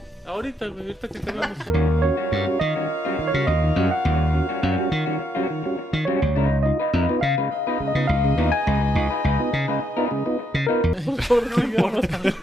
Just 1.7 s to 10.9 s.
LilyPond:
<<
  \new Staff \with { instrumentName = "Tine electric piano" } { \time 4/4 \key dis \minor \tempo 4 = 104 ais'8 cis''4 dis''8~ \tuplet 3/2 { dis''4 cis''8 } dis''8. fis''16~ | fis''2~ fis''8. r8. cis''8~ | cis''8 dis''4 eis''8~ \tuplet 3/2 { eis''4 dis''8 } eis''8. gis''16~ | gis''2~ gis''8. r8. ais'8 | }
  \new Staff \with { instrumentName = "Horn section" } { \time 4/4 \key dis \minor <eis' ais' cis'' eis''>1~ | <eis' ais' cis'' eis''>2.~ <eis' ais' cis'' eis''>8 r8 | r2 <dis' gis' b' dis''>2~ | <dis' gis' b' dis''>2.~ <dis' gis' b' dis''>8 r8 | }
  \new Staff \with { instrumentName = "Clean electric guitar" } { \time 4/4 \key dis \minor <g cis' fis'>16 r8 <g cis' fis'>16 <g cis' fis'>16 r8 <g cis' fis'>16 r16 <g cis' fis'>16 r4 <g cis' fis'>16 r16 | <g cis' fis'>16 r8 <g cis' fis'>16 <g cis' fis'>16 r8 <g cis' fis'>16 r16 <g cis' fis'>16 r4 <g cis' fis'>16 r16 | <dis' eis' b'>16 r8 <dis' eis' b'>16 <dis' eis' b'>16 r8 <dis' eis' b'>16 r16 <dis' eis' b'>16 r4 <dis' eis' b'>16 r16 | <dis' eis' b'>16 r8 <dis' eis' b'>16 <dis' eis' b'>16 r8 <dis' eis' b'>16 r16 <dis' eis' b'>16 r4 <dis' eis' b'>16 r16 | }
  \new Staff \with { instrumentName = "Tonewheel organ" } { \time 4/4 \key dis \minor dis16 r16 <cis' fis'>16 r8 <g cis' fis'>16 r16 dis16 r16 <g cis' fis'>16 dis16 <g cis' fis'>16 <cis' fis'>16 dis16 <g cis' fis'>16 r16 | dis16 r16 <cis' fis'>16 r8 <g cis' fis'>16 r16 dis16 r16 <g cis' fis'>16 dis16 <g cis' fis'>16 r8 <g cis' fis'>16 r16 | <cis gis>16 r16 <dis' eis'>16 r8 <b dis' eis'>16 r16 <cis gis>16 r16 <b dis' eis'>16 <cis gis>16 <b dis' eis'>16 <dis' eis'>16 <cis gis>16 <b dis' eis'>16 r16 | <cis gis>16 r16 <dis' eis'>16 r8 <b dis' eis'>16 r16 <cis gis>16 r16 <b dis' eis'>16 <cis gis>16 <b dis' eis'>16 r8 <b dis' eis'>16 r16 | }
  \new Staff \with { instrumentName = "Slap bass" } { \clef bass \time 4/4 \key dis \minor dis,8. r16 g,16 r16 dis16 r4 cis16 dis,8 fis,16 r16 | dis,8. r16 fis,16 r16 dis16 r4. dis16 r16 d,16 | cis,8. r16 eis,16 r16 cis16 r4 cis16 cis,8 dis,16 r16 | cis,8 cis,16 r16 cis,16 r16 cis16 r4. cis16 r16 e,16 | }
>>